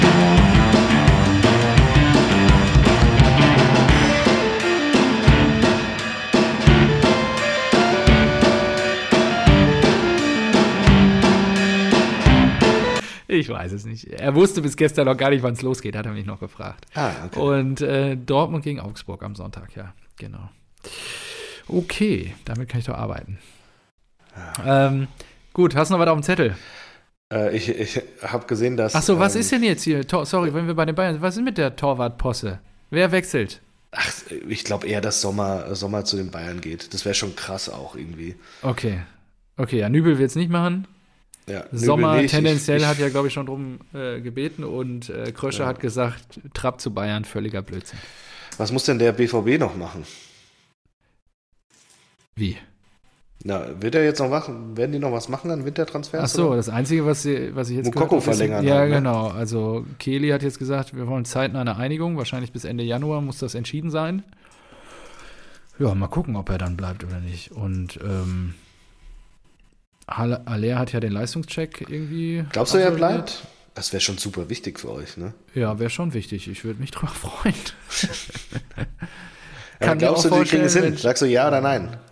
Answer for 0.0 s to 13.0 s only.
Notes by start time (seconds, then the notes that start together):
0.01 F2, snare, crash
0.20 crash
0.37 G2, kick, crash
0.54 A2, kick, crash
0.72 snare, crash
0.90 D2, crash
1.07 G2, kick, crash
1.25 G2, crash
1.43 A#2, snare, crash
1.61 crash
1.77 C3, kick, crash
1.95 D3, kick, crash
2.14 snare, crash
2.30 G2, crash
2.49 G2, kick, crash
2.65 G2, crash
2.75 kick
2.83 A#2, snare, crash
3.02 kick, crash
3.18 C3, kick
3.22 snare
3.37 D3, snare
3.53 C3, snare
3.74 snare
3.88 D2 A2 D3, kick, crash
4.04 C#5
4.09 D5
4.25 C5, snare, crash
4.42 A4
4.60 F4, crash
4.78 D4
4.93 C4, snare, crash
5.10 A3
5.21 snare
5.27 D2 A2 D3 G#3 A3, kick, crash
5.62 snare, crash
5.99 crash
6.33 snare, crash
6.59 snare
6.67 D2 A2 D3 F4, kick, crash
6.89 A4
7.02 snare, crash
7.06 C5
7.37 crash
7.41 D5
7.57 C5
7.72 snare, crash
7.76 F5
7.92 F#4 D5
8.07 D2 A2 D3, kick, crash
8.41 snare, crash
8.77 crash
9.11 snare, crash
9.26 E5
9.31 F5
9.46 G2 D3 G3 D5, kick, crash
9.67 A4
9.82 G4, snare, crash
10.02 F4
10.18 D4, crash
10.36 A3
10.53 G#3, snare, crash
10.75 G3
10.81 snare
10.87 G2 D3 F#3 G3, kick, crash
10.91 G3
11.22 snare, crash
11.56 crash
11.91 snare, crash
12.19 snare
12.26 C3 G3 C4, kick, crash
12.61 A4, snare, crash
12.84 B4
12.96 crash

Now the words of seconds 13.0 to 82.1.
Ich weiß es nicht. Er wusste bis gestern noch gar nicht, wann es losgeht, hat er mich noch gefragt. Ah, okay. Und äh, Dortmund gegen Augsburg am Sonntag, ja, genau. Okay, damit kann ich doch arbeiten. Ja. Ähm, gut, hast du noch was auf dem Zettel? Äh, ich ich habe gesehen, dass. Achso, was ähm, ist denn jetzt hier? Tor, sorry, wenn wir bei den Bayern. Was ist mit der Torwartposse? Wer wechselt? Ach, ich glaube eher, dass Sommer, Sommer zu den Bayern geht. Das wäre schon krass auch irgendwie. Okay. Okay, ja, Nübel wird es nicht machen. Ja, Sommer nicht. tendenziell ich, hat ja, glaube ich, schon drum äh, gebeten und äh, Krösche ja. hat gesagt, Trapp zu Bayern, völliger Blödsinn. Was muss denn der BVB noch machen? Wie? Na, wird er jetzt noch machen? Werden die noch was machen an Wintertransfers? Ach so, oder? das Einzige, was, sie, was ich jetzt Mukoko gehört verlängern. Ja, haben, ne? genau. Also Kehli hat jetzt gesagt, wir wollen zeitnah eine Einigung. Wahrscheinlich bis Ende Januar muss das entschieden sein. Ja, mal gucken, ob er dann bleibt oder nicht. Und ähm, Aller hat ja den Leistungscheck irgendwie. Glaubst du, er bleibt? Das wäre schon super wichtig für euch, ne? Ja, wäre schon wichtig. Ich würde mich drüber freuen. ja, glaubst du, die kriegen es hin? Sagst du ja oder nein?